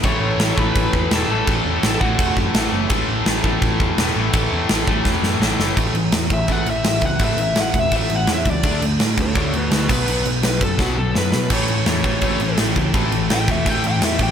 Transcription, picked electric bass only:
\new Staff \with { instrumentName = "Picked electric bass" } { \clef bass \time 4/4 \key a \major \tempo 4 = 167 a,,8 a,,8 a,,8 a,,8 a,,8 e,8 e,,8 a,,8 | a,,8 e,8 a,,8 a,,8 e,,8 fis,8 a,,8 fis,,8 | a,,8 a,,8 a,,8 a,,8 a,,8 e,8 e,,8 a,,8 | a,,8 e,8 a,,8 a,,8 e,,8 fis,8 a,,8 fis,,8 |
a,,8 a,,8 e,8 a,,8 a,,8 a,,8 a,,8 cis,8 | a,,8 a,,8 a,,8 e,,8 a,,8 a,,8 e,8 cis,8 | d,8 d,8 a,8 d,8 d,8 d,8 d,8 b,,8 | b,,8 b,,8 b,,8 fis,,8 b,,8 b,,8 fis,8 b,8 |
a,,8 a,,8 e,8 a,,8 a,,8 a,,8 a,,8 cis,8 | a,,8 a,,8 a,,8 e,,8 a,,8 a,,8 e,8 a,8 | }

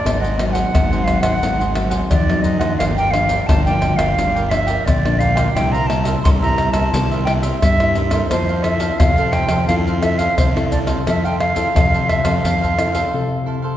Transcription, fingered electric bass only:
\new Staff \with { instrumentName = "Fingered electric bass" } { \clef bass \time 4/4 \key f \major \tempo 4 = 87 aes,,4 aes,,8. aes,,16 aes,,4 f,8 ges,8 | g,,4 g,,8. g,,16 g,,4 bes,,4 | c,4 c,8. c,16 c,4 g,4 | f,4 f,8. f,16 f,4 c,4 |
f,4 f,8. f,16 f,4 r4 | }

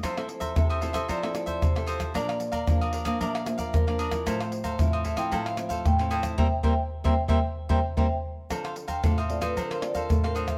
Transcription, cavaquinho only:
\new Staff \with { instrumentName = "Cavaquinho" } { \time 4/4 \key f \major \tempo 4 = 113 <f' a' c'' e''>16 <a' c'' e''>16 r16 <a' c'' e''>8 <a' c'' e''>16 <f' a' c'' e''>16 <a' c'' e''>16 <f' a' c'' e''>16 <a' c'' e''>16 r16 <a' c'' e''>8 <a' c'' e''>16 <f' a' c'' e''>8 | <d' bes' d'' f''>16 <bes' d'' f''>16 r16 <bes' d'' f''>8 <bes' d'' f''>16 <d' bes' d'' f''>16 <bes' d'' f''>16 <d' bes' d'' f''>16 <bes' d'' f''>16 r16 <bes' d'' f''>8 <bes' d'' f''>16 <d' bes' d'' f''>8 | <e' a' c'' f''>16 <a' c'' f''>16 r16 <a' c'' f''>8 <a' c'' f''>16 <e' a' c'' f''>16 <a' c'' f''>16 <e' a' c'' f''>16 <a' c'' f''>16 r16 <a' c'' f''>8 <a' c'' f''>16 <e' a' c'' f''>8 | <bes' c'' e''>16 r16 <bes' c'' e''>16 r8 <bes' c'' e''>16 r16 <bes' c'' e''>16 r8 <bes' c'' e''>16 r16 <bes' c'' e''>16 r8. |
\key d \minor <d' a' c'' f''>16 <a' c'' f''>16 r16 <a' c'' f''>16 <d' a' c'' f''>16 <a' c'' f''>8 <a' c'' f''>16 <d' a' c'' f''>16 <a' c'' f''>16 r16 <a' c'' f''>8 <a' c'' f''>16 <d' a' c'' f''>16 <a' c'' f''>16 | }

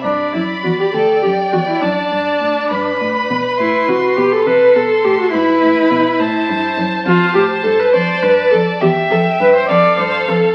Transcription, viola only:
\new Staff \with { instrumentName = "Viola" } { \time 6/8 \key g \major \tempo 4. = 68 d'8 e'8 fis'16 g'16 a'8 g'8 fis'16 e'16 | d'2~ d'8 r8 | e'8 fis'8 g'16 a'16 b'8 a'8 g'16 fis'16 | e'2~ e'8 r8 |
\key f \lydian f'8 g'8 a'16 b'16 c''8 b'8 a'8 | g'8 a'8 b'16 c''16 d''8 c''8 a'8 | }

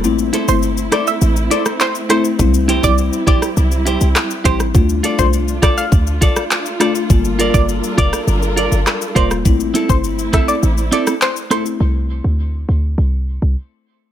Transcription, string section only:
\new Staff \with { instrumentName = "String section" } { \time 4/4 \key c \mixolydian \tempo 4 = 102 << { <a e'>1 | <g e'>1 | <a f'>1 | <g d' bes'>1 |
<a e'>1 | r1 | } \\ { c'1~ | c'1 | d'1 | a'1 |
c'1 | r1 | } >> }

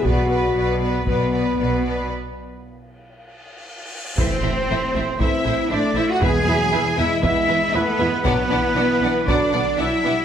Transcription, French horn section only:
\new Staff \with { instrumentName = "French horn section" } { \clef bass \time 4/4 \key a \dorian \tempo 4 = 118 fis'2 b2 | r1 | r2 c'4 a4 | gis8 fis8 e8 gis4. a8 gis8 |
fis8 e4. d4 fis8 g8 | }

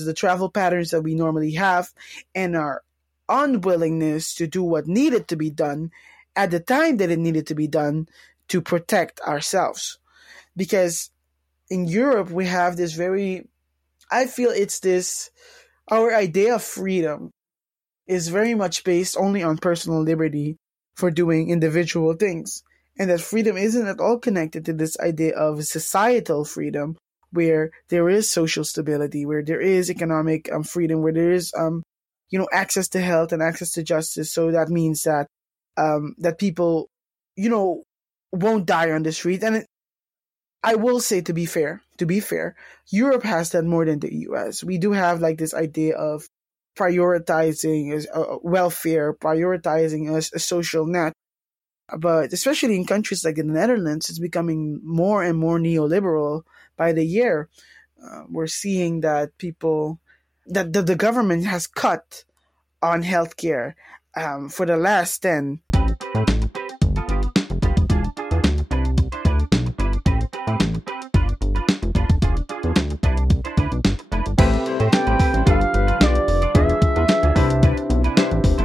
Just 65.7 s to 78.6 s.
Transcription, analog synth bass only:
\new Staff \with { instrumentName = "Analog synth bass" } { \clef bass \time 4/4 \key a \minor \tempo 4 = 111 a,,8 r16 a,16 a,,8 r8 g,,8 g,,8 r16 f,,16 g,,16 f,,16 | e,,8 r16 e,16 d,8 c,4 d,8 b,,8 g,,8 | a,,8 r16 a,16 a,,8 r8 g,,8 g,,8 r16 f,,16 g,,16 f,,16 | e,,8 r16 e,16 d,8 c,4 d,16 b,,16 g,,16 r16 f,,16 g,,16 |
a,,8 r16 a,16 r16 a,,16 r16 a,,16 g,,8 g,,8 b,,8 f,,8 | e,,8 r16 e,16 r16 d,16 c,4 b,,8 r16 a,,16 f,,16 g,,16 | }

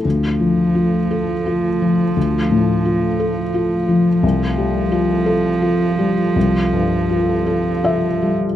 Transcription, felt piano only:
\new Staff \with { instrumentName = "Felt piano" } { \time 3/4 \key d \minor \tempo 4 = 85 << { r2. | r2. | r2. | r2 e''4 | } \\ { d,8 f8 f'8 a'8 f'8 f8 | d,8 a,8 f'8 a'8 f'8 f8 | c,8 g8 f'8 a'8 f'8 g8 | c,8 g,8 f'8 a'8 f'8 g8 | } >> }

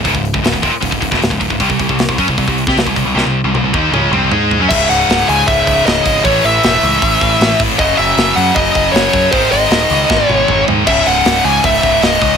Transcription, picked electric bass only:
\new Staff \with { instrumentName = "Picked electric bass" } { \clef bass \time 4/4 \key cis \minor \tempo 4 = 156 cis,,16 cis,,8 cis,,16 cis,,16 cis,,16 dis,,16 r16 cis,,16 cis,,16 cis,,16 e,,16 cis,,16 cis,,16 cis,,16 cis,,16 | c,16 c,16 c,16 c,8 c,16 fis,16 c,16 c,16 c,8 c16 c,16 c,16 c,16 c,16 | c,16 c,8 c,16 c,16 c,16 dis,8 cis,8 c,8 gis,8. fis,16 | cis,,8 cis,,8 cis,,8 cis,8 cis,,8 cis,,8 cis,,8 gis,,8 |
a,,8 a,,8 e,,8 cis,8 a,,8 a,,8 a,,8 gis,,8 | fis,,8 fis,,8 fis,,8 fis,8 fis,,8 fis,,8 fis,,8 fis,8 | gis,,8 gis,,8 dis,,8 cis,8 gis,,8 gis,,8 gis,,8 gis,8 | cis,,8 cis,,8 cis,,8 cis,8 cis,,8 cis,,8 cis,,8 cis,8 | }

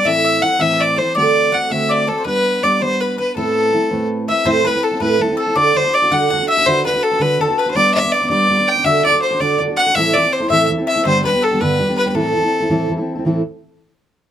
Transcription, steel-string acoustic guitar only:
\new Staff \with { instrumentName = "Steel-string acoustic guitar" } { \time 6/8 \key a \dorian \tempo 4. = 109 <a, e c' e' a'>4 <e c' e' a'>8 <a, e c' e' a'>4 <c' e' a'>8 | <d a c' fis' a'>4 <a c' fis' a'>8 <d a c' fis' a'>4 <c' a'>8 | <g b d' b'>4 <g b d' b'>8 <g b d' b'>4 <b d' b'>8 | <a, a c' e' b'>4 <a c' e' b'>8 <a, a c' e' b'>4 <c' e' b'>8 |
<a, a c' e' a'>8 <a c' e' a'>16 <c' e' a'>8 <c' e' a'>16 <a, a c' e' a'>8 <a c' e' a'>16 <c' e' a'>8 <c' e' a'>16 | <d d' fis' a'>8 <d fis' a'>16 <d' fis' a'>8 <d' fis' a'>16 <d d' fis' a'>8 <d d' fis' a'>16 <d' fis' a'>8 <d' fis' a'>16 | <d d' fis' b'>8 <d d' fis' b'>16 <d' fis' b'>8 <d' fis' b'>16 <d d' fis' b'>8 <d d' fis' b'>16 <d' fis' b'>8 <d' fis' b'>16 | <g b d' b'>8 <g b d'>16 <b d' b'>8 <b d' b'>16 <g b d' b'>8 <g b d' b'>16 <b d' b'>8 <b d' b'>16 |
<d d' fis' a'>8 <d d' fis' a'>16 a'8 <d' fis' a'>16 <d d' fis' a'>8 <d d' fis' a'>16 <d' fis' a'>8 <d' fis' a'>16 | <a, e c' e' a'>8 <e c' e'>16 <c' e' a'>8 <c' e' a'>16 <a, e c' e' a'>8 <e c' e' a'>16 <c' e' a'>8 <c' e' a'>16 | <g, d g b d' g'>8 <g b d' g'>16 <g b d' g'>8 <g b d' g'>16 <g, d g b d' g'>8 <g b d' g'>16 <g b d' g'>8 <g b d' g'>16 | <a, e c' e' a'>8 <e c' e' a'>16 <c' e' a'>8 <c' e' a'>16 <a, e c' e' a'>8 <e c' e' a'>16 <c' e' a'>8 <c' e' a'>16 |
<a, e c' e' a'>8 r2 r8 | }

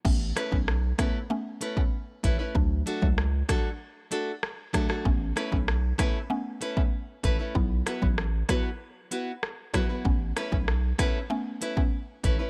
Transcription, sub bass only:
\new Staff \with { instrumentName = "Sub bass" } { \clef bass \time 4/4 \key a \major \tempo 4 = 96 a,,8 r16 b,,8. r2 a,,16 r16 | d,8 r16 cis,8. r2 r8 | a,,8 r16 b,,8. r2 a,,16 r16 | b,,8 r16 a,,8. r2 r8 |
a,,8 r16 b,,8. r2 a,,16 r16 | }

